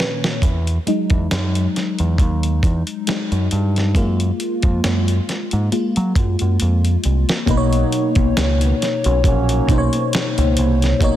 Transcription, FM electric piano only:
0, 0, Header, 1, 2, 480
1, 0, Start_track
1, 0, Key_signature, 5, "major"
1, 0, Tempo, 882353
1, 226, Time_signature, 4, 2, 24, 8
1, 6071, End_track
2, 0, Start_track
2, 0, Title_t, "FM electric piano"
2, 0, Program_c, 0, 5
2, 0, Control_c, 0, 64, 127
2, 0, Note_on_c, 0, 46, 34
2, 0, Note_on_c, 0, 51, 36
2, 0, Note_on_c, 0, 61, 40
2, 0, Note_on_c, 0, 71, 59
2, 233, Control_c, 0, 64, 0
2, 234, Note_off_c, 0, 46, 0
2, 234, Note_off_c, 0, 51, 0
2, 235, Note_off_c, 0, 61, 0
2, 237, Note_off_c, 0, 71, 0
2, 324, Control_c, 0, 64, 127
2, 472, Note_on_c, 0, 54, 46
2, 477, Note_on_c, 0, 56, 44
2, 478, Note_on_c, 0, 63, 51
2, 796, Note_off_c, 0, 54, 0
2, 799, Note_off_c, 0, 56, 0
2, 800, Note_off_c, 0, 63, 0
2, 1674, Note_on_c, 0, 54, 42
2, 1676, Note_on_c, 0, 56, 39
2, 1680, Note_on_c, 0, 63, 46
2, 1888, Note_off_c, 0, 54, 0
2, 1890, Note_off_c, 0, 56, 0
2, 1891, Note_off_c, 0, 63, 0
2, 2152, Note_on_c, 0, 56, 52
2, 2153, Control_c, 0, 64, 0
2, 2156, Note_on_c, 0, 58, 44
2, 2160, Note_on_c, 0, 65, 52
2, 2247, Control_c, 0, 64, 127
2, 3105, Note_off_c, 0, 56, 0
2, 3106, Note_off_c, 0, 58, 0
2, 3109, Note_off_c, 0, 65, 0
2, 3111, Note_on_c, 0, 56, 39
2, 3112, Note_on_c, 0, 58, 35
2, 3116, Note_on_c, 0, 65, 42
2, 3327, Note_off_c, 0, 56, 0
2, 3328, Note_off_c, 0, 58, 0
2, 3329, Note_off_c, 0, 65, 0
2, 4060, Note_on_c, 0, 47, 83
2, 4067, Note_on_c, 0, 58, 76
2, 4074, Control_c, 0, 64, 0
2, 4074, Note_on_c, 0, 63, 76
2, 4083, Note_on_c, 0, 71, 79
2, 4113, Note_off_c, 0, 71, 0
2, 4120, Note_on_c, 0, 73, 95
2, 4168, Control_c, 0, 64, 127
2, 4954, Note_off_c, 0, 47, 0
2, 4958, Note_off_c, 0, 58, 0
2, 4961, Note_off_c, 0, 63, 0
2, 4984, Note_off_c, 0, 73, 0
2, 5261, Note_on_c, 0, 47, 75
2, 5269, Note_on_c, 0, 58, 71
2, 5277, Note_on_c, 0, 63, 71
2, 5287, Note_on_c, 0, 72, 68
2, 5315, Note_off_c, 0, 72, 0
2, 5320, Note_on_c, 0, 73, 92
2, 5932, Note_off_c, 0, 47, 0
2, 5936, Note_off_c, 0, 58, 0
2, 5940, Note_off_c, 0, 63, 0
2, 5961, Note_off_c, 0, 73, 0
2, 5982, Note_on_c, 0, 47, 88
2, 5991, Note_on_c, 0, 58, 76
2, 5997, Note_on_c, 0, 63, 83
2, 6007, Note_on_c, 0, 73, 96
2, 6071, Note_off_c, 0, 47, 0
2, 6071, Note_off_c, 0, 58, 0
2, 6071, Note_off_c, 0, 63, 0
2, 6071, Note_off_c, 0, 73, 0
2, 6071, End_track
0, 0, End_of_file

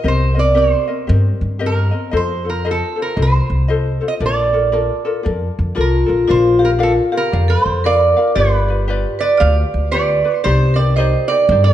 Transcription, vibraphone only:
0, 0, Header, 1, 2, 480
1, 0, Start_track
1, 0, Key_signature, -2, "major"
1, 0, Tempo, 519931
1, 49, Time_signature, 4, 2, 24, 8
1, 10835, End_track
2, 0, Start_track
2, 0, Title_t, "Vibraphone"
2, 0, Program_c, 0, 11
2, 5319, Note_on_c, 0, 65, 67
2, 5773, Note_off_c, 0, 65, 0
2, 5795, Note_on_c, 0, 65, 79
2, 6078, Note_off_c, 0, 65, 0
2, 6086, Note_on_c, 0, 67, 66
2, 6175, Note_off_c, 0, 67, 0
2, 6285, Note_on_c, 0, 65, 64
2, 6420, Note_off_c, 0, 65, 0
2, 6576, Note_on_c, 0, 67, 64
2, 6891, Note_off_c, 0, 67, 0
2, 6908, Note_on_c, 0, 69, 79
2, 7223, Note_off_c, 0, 69, 0
2, 7240, Note_on_c, 0, 70, 79
2, 7692, Note_off_c, 0, 70, 0
2, 7714, Note_on_c, 0, 67, 76
2, 8461, Note_off_c, 0, 67, 0
2, 8484, Note_on_c, 0, 71, 67
2, 8655, Note_on_c, 0, 74, 76
2, 8667, Note_off_c, 0, 71, 0
2, 9119, Note_off_c, 0, 74, 0
2, 9154, Note_on_c, 0, 71, 85
2, 9609, Note_off_c, 0, 71, 0
2, 9636, Note_on_c, 0, 67, 76
2, 9916, Note_on_c, 0, 70, 71
2, 9918, Note_off_c, 0, 67, 0
2, 10102, Note_off_c, 0, 70, 0
2, 10118, Note_on_c, 0, 72, 69
2, 10399, Note_off_c, 0, 72, 0
2, 10427, Note_on_c, 0, 70, 80
2, 10736, Note_off_c, 0, 70, 0
2, 10760, Note_on_c, 0, 69, 71
2, 10835, Note_off_c, 0, 69, 0
2, 10835, End_track
0, 0, End_of_file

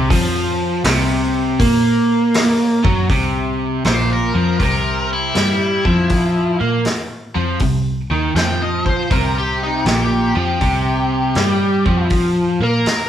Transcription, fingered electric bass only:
0, 0, Header, 1, 3, 480
1, 0, Start_track
1, 0, Tempo, 750939
1, 65, Time_signature, 4, 2, 24, 8
1, 8361, End_track
2, 0, Start_track
2, 0, Title_t, "Fingered electric bass"
2, 0, Program_c, 0, 33
2, 70, Note_on_c, 0, 41, 89
2, 519, Note_off_c, 0, 41, 0
2, 537, Note_on_c, 0, 36, 92
2, 992, Note_off_c, 0, 36, 0
2, 1021, Note_on_c, 0, 46, 95
2, 1791, Note_off_c, 0, 46, 0
2, 1820, Note_on_c, 0, 42, 97
2, 1968, Note_off_c, 0, 42, 0
2, 1981, Note_on_c, 0, 36, 81
2, 2432, Note_off_c, 0, 36, 0
2, 2461, Note_on_c, 0, 34, 85
2, 2755, Note_off_c, 0, 34, 0
2, 2779, Note_on_c, 0, 41, 81
2, 2927, Note_off_c, 0, 41, 0
2, 2940, Note_on_c, 0, 36, 81
2, 3392, Note_off_c, 0, 36, 0
2, 3422, Note_on_c, 0, 43, 79
2, 3716, Note_off_c, 0, 43, 0
2, 3743, Note_on_c, 0, 41, 85
2, 4194, Note_off_c, 0, 41, 0
2, 4222, Note_on_c, 0, 46, 80
2, 4368, Note_off_c, 0, 46, 0
2, 4701, Note_on_c, 0, 41, 77
2, 4848, Note_off_c, 0, 41, 0
2, 4862, Note_on_c, 0, 36, 70
2, 5156, Note_off_c, 0, 36, 0
2, 5176, Note_on_c, 0, 39, 86
2, 5326, Note_off_c, 0, 39, 0
2, 5336, Note_on_c, 0, 41, 84
2, 5791, Note_off_c, 0, 41, 0
2, 5823, Note_on_c, 0, 36, 79
2, 6275, Note_off_c, 0, 36, 0
2, 6296, Note_on_c, 0, 34, 85
2, 6594, Note_off_c, 0, 34, 0
2, 6620, Note_on_c, 0, 41, 80
2, 6768, Note_off_c, 0, 41, 0
2, 6781, Note_on_c, 0, 36, 86
2, 7235, Note_off_c, 0, 36, 0
2, 7258, Note_on_c, 0, 43, 87
2, 7555, Note_off_c, 0, 43, 0
2, 7582, Note_on_c, 0, 41, 86
2, 8035, Note_off_c, 0, 41, 0
2, 8053, Note_on_c, 0, 46, 80
2, 8206, Note_off_c, 0, 46, 0
2, 8361, End_track
3, 0, Start_track
3, 0, Title_t, "Muted fingered electric bass strokes"
3, 4385, Note_on_c, 9, 29, 36
3, 4449, Note_off_c, 9, 29, 0
3, 8215, Note_on_c, 9, 29, 37
3, 8279, Note_off_c, 9, 29, 0
3, 8361, End_track
0, 0, End_of_file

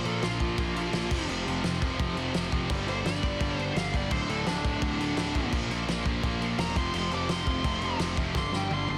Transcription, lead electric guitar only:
0, 0, Header, 1, 2, 480
1, 0, Start_track
1, 0, Tempo, 353149
1, 1753, Time_signature, 4, 2, 24, 8
1, 12204, End_track
2, 0, Start_track
2, 0, Title_t, "Lead electric guitar"
2, 0, Program_c, 0, 29
2, 78, Note_on_c, 0, 69, 80
2, 307, Note_off_c, 0, 69, 0
2, 320, Note_on_c, 0, 65, 104
2, 1715, Note_off_c, 0, 65, 0
2, 3930, Note_on_c, 0, 72, 96
2, 4156, Note_off_c, 0, 72, 0
2, 4167, Note_on_c, 0, 74, 92
2, 4874, Note_off_c, 0, 74, 0
2, 4874, Note_on_c, 0, 72, 92
2, 5093, Note_off_c, 0, 72, 0
2, 5132, Note_on_c, 0, 77, 93
2, 5382, Note_off_c, 0, 77, 0
2, 5382, Note_on_c, 0, 74, 78
2, 5601, Note_off_c, 0, 74, 0
2, 5601, Note_on_c, 0, 72, 84
2, 5831, Note_off_c, 0, 72, 0
2, 5834, Note_on_c, 0, 69, 99
2, 6067, Note_off_c, 0, 69, 0
2, 6071, Note_on_c, 0, 62, 102
2, 7470, Note_off_c, 0, 62, 0
2, 8963, Note_on_c, 0, 82, 116
2, 9191, Note_off_c, 0, 82, 0
2, 9212, Note_on_c, 0, 84, 93
2, 9668, Note_off_c, 0, 84, 0
2, 9712, Note_on_c, 0, 86, 102
2, 9927, Note_off_c, 0, 86, 0
2, 9927, Note_on_c, 0, 84, 108
2, 10851, Note_off_c, 0, 84, 0
2, 11388, Note_on_c, 0, 84, 100
2, 11603, Note_off_c, 0, 84, 0
2, 11636, Note_on_c, 0, 79, 91
2, 11848, Note_off_c, 0, 79, 0
2, 11872, Note_on_c, 0, 84, 95
2, 12086, Note_off_c, 0, 84, 0
2, 12108, Note_on_c, 0, 84, 99
2, 12204, Note_off_c, 0, 84, 0
2, 12204, End_track
0, 0, End_of_file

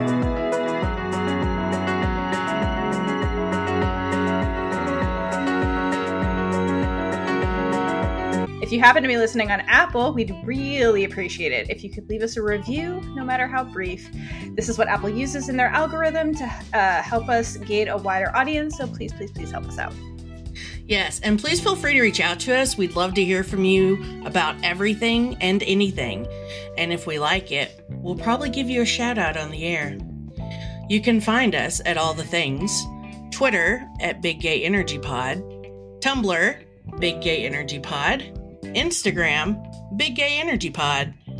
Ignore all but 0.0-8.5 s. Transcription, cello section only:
0, 0, Header, 1, 2, 480
1, 0, Start_track
1, 0, Tempo, 600000
1, 657, Time_signature, 4, 2, 24, 8
1, 6774, End_track
2, 0, Start_track
2, 0, Title_t, "Cello section"
2, 0, Program_c, 0, 48
2, 0, Note_on_c, 0, 47, 93
2, 109, Note_off_c, 0, 47, 0
2, 660, Note_on_c, 0, 42, 92
2, 1924, Note_off_c, 0, 42, 0
2, 1977, Note_on_c, 0, 37, 93
2, 2523, Note_off_c, 0, 37, 0
2, 2580, Note_on_c, 0, 42, 103
2, 3724, Note_off_c, 0, 42, 0
2, 3778, Note_on_c, 0, 40, 102
2, 3949, Note_off_c, 0, 40, 0
2, 4497, Note_on_c, 0, 42, 106
2, 5763, Note_off_c, 0, 42, 0
2, 5817, Note_on_c, 0, 37, 93
2, 6363, Note_off_c, 0, 37, 0
2, 6421, Note_on_c, 0, 42, 96
2, 6774, Note_off_c, 0, 42, 0
2, 6774, End_track
0, 0, End_of_file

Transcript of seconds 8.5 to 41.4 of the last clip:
If you happen to be listening on Apple, we'd really appreciate it if you could leave us a review, no matter how brief. This is what Apple uses in their algorithm to uh, help us gain a wider audience, so please, please, please help us out. Yes, and please feel free to reach out to us. We'd love to hear from you about everything and anything. And if we like it, we'll probably give you a shout out on the air. You can find us at all the things Twitter at Big Gay Energy Pod, Tumblr, Big Gay Energy Pod, Instagram, Big Gay Energy Pod,